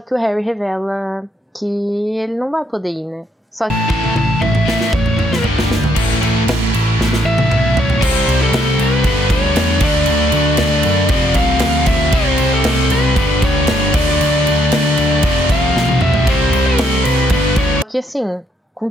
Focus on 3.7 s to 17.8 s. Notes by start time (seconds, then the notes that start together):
Already playing: A2 E3 A3 C#4 E4 A4 A5
3.89 A1 A2 E3 A3 C#4 E4 A4, kick
4.04 high tom
4.15 A1 A2 E3 A5, high tom
4.40 A1 A2 E3 E5, mid tom
4.55 mid tom
4.66 A2 E3 A3, snare
4.81 snare
4.93 A1 A2 E3 C#5, kick, mid tom
5.06 mid tom
5.18 A2 E3 A3 C#4 E4 A4, mid tom
5.33 snare
5.42 G1 G2 D3 G3 D4 G4, floor tom
5.46 D5
5.59 snare
5.69 G2 D3, snare
5.84 floor tom
5.96 A1 A2 E3 A3 C#4 E4 A4, kick, crash
6.11 snare
6.21 A1 A2 E3 A3, crash
6.47 A1, snare, crash
6.73 A1 A2 E3 A3 C#4 E4 A4, crash
6.99 A1, snare
7.13 snare
7.25 A1 E5
7.38 high tom
7.50 B1 A2 E3 A3 C#4 E4 A4, mid tom
7.77 C#5, floor tom
7.90 floor tom
8.00 C2 C3 G3 C4 E4 C5, kick, crash
8.28 C2, crash
8.42 A4
8.53 C2, snare, crash
8.79 C2 B4, crash
9.04 G1 G2 D3 G3 B3 D4, kick, crash
9.30 D2 C#5, kick, crash
9.56 E2, snare, crash
9.79 D2 D3 F#3 A3 D4, kick, crash
9.84 D5
10.06 D2, crash
10.32 D2, crash
10.57 D2, snare, crash
10.83 F#2, crash
11.09 F1 F2 C3 F3 A3 C4 D5, kick, crash
11.34 C2 F5, kick, crash
11.59 D2, snare, crash
11.86 E5, kick, crash
12.12 C2 C3 G3 C4 E4 C5, kick, crash
12.38 C2, crash
12.53 A4
12.64 C2, snare, crash
12.90 C2 B4, crash
13.15 G1 G2 D3 G3 B3 D4, kick, crash
13.42 D2 C#5, kick, crash
13.67 G1, snare, crash
13.93 D2 D3 F#3 A3 D4 D5, kick, crash
14.08 snare
14.21 D2, crash
14.47 D2, crash
14.72 D2, snare, crash
14.97 D2, crash
15.22 F1 F2 C3 F3 A3 C4, kick, crash
15.49 C2 F5, kick, crash
15.75 B1, snare
15.88 high tom
16.01 E5, mid tom
16.14 floor tom
16.27 C2 C3 G3 C4 E4 C5, kick, crash
16.53 C2, crash
16.66 A4
16.78 C2, snare, crash
17.04 C2 B4, crash
17.30 G1 G2 D3 G3 B3 D4 B4, kick, crash
17.56 D2 C#5, kick, crash